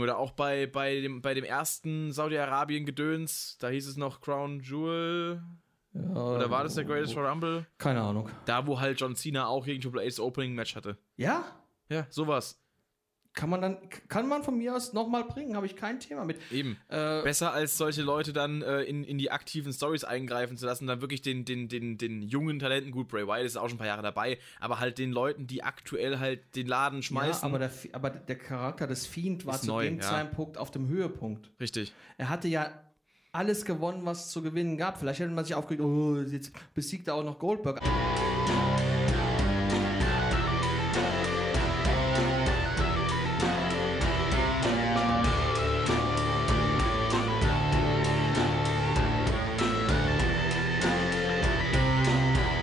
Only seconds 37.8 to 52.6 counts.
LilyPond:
<<
  \new Staff \with { instrumentName = "Lead electric guitar" } { \time 4/4 \key d \major \tempo 4 = 97 b'4. r2 a''16 fis''16 | e''16 d''16 b'16 a'16 fis'16 e'16 d'8 e'4 r8 a''16 fis''16 | e''16 d''16 b'16 a'16 fis'16 e'16 d'8 e'4 r8 d''8~ | d''8 e''8 d''4 d''4 d''16 b'16 a'8~ |
a'2~ a'8 r8 e''8 fis''16 a''16~ | a''16 a''4. a''8 b''4~ b''16 b''8 | }
  \new Staff \with { instrumentName = "Distorted electric guitar" } { \clef bass \time 4/4 \key d \major b,,4 c,4 b,,8 g,4 b,,8 | e,4 eis,4 e,8 bis,4 e,8 | e,4 eis,4 e,8 bis,8 ais,4 | d,4 d,4 d,8 a,4 d,8 |
d,4 d,4 d,8 a,4 d,8 | e,4 eis,4 e,8 c4 e,8 | }
  \new Staff \with { instrumentName = "Fingered electric bass" } { \clef bass \time 4/4 \key d \major b,,,4 c,,4 b,,,8 g,,4 b,,,8 | e,,4 eis,,4 e,,8 bis,,4 e,,8 | e,,4 eis,,4 e,,8 bis,,8 ais,,4 | d,,4 d,,4 d,,8 a,,4 d,,8 |
d,,4 d,,4 d,,8 a,,4 d,,8 | e,,4 eis,,4 e,,8 c,4 e,,8 | }
  \new DrumStaff \with { instrumentName = "Drums" } \drummode { \time 4/4 <bd cymr>8 cymr8 <cymr sn>8 cymr8 <bd cymr>8 <bd cymr>8 <cymr sn>8 <bd cymr sn>8 | <bd cymr>8 cymr8 <cymr sn>8 cymr8 <bd cymr>8 <bd cymr>8 <cymr sn>8 <bd cymr sn>8 | <bd cymr>8 cymr8 <cymr sn>8 cymr8 <bd cymr>8 <bd cymr>8 <cymr sn>8 sn16 tomfh16 | <cymc bd cymr>8 cymr8 <cymr sn>8 cymr8 <bd cymr>8 <bd cymr>8 <cymr sn>8 <bd cymr sn>8 |
<bd cymr>8 cymr8 <cymr sn>8 cymr8 <bd cymr>8 <bd cymr>8 <cymr sn>8 <bd cymr>8 | <bd cymr>8 cymr8 <cymr sn>8 cymr8 <bd cymr>8 <bd cymr>8 <cymr sn>8 <bd cymr>8 | }
>>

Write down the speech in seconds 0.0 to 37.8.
Oder auch bei, bei, dem, bei dem ersten Saudi-Arabien-Gedöns, da hieß es noch Crown Jewel. Oder war das der Greatest Royal Rumble? Keine Ahnung. Da, wo halt John Cena auch gegen Triple H das Opening-Match hatte. Ja? Ja, sowas. Kann man dann, kann man von mir aus nochmal bringen, habe ich kein Thema mit. Eben. Äh, Besser als solche Leute dann äh, in, in die aktiven Stories eingreifen zu lassen, dann wirklich den, den, den, den jungen Talenten, gut, Bray Wyatt ist auch schon ein paar Jahre dabei, aber halt den Leuten, die aktuell halt den Laden ja, schmeißen. aber der, aber der Charakter des Fiend war zu neu, dem ja. Zeitpunkt auf dem Höhepunkt. Richtig. Er hatte ja alles gewonnen, was zu gewinnen gab. Vielleicht hätte man sich aufgeregt, oh, jetzt besiegt er auch noch Goldberg.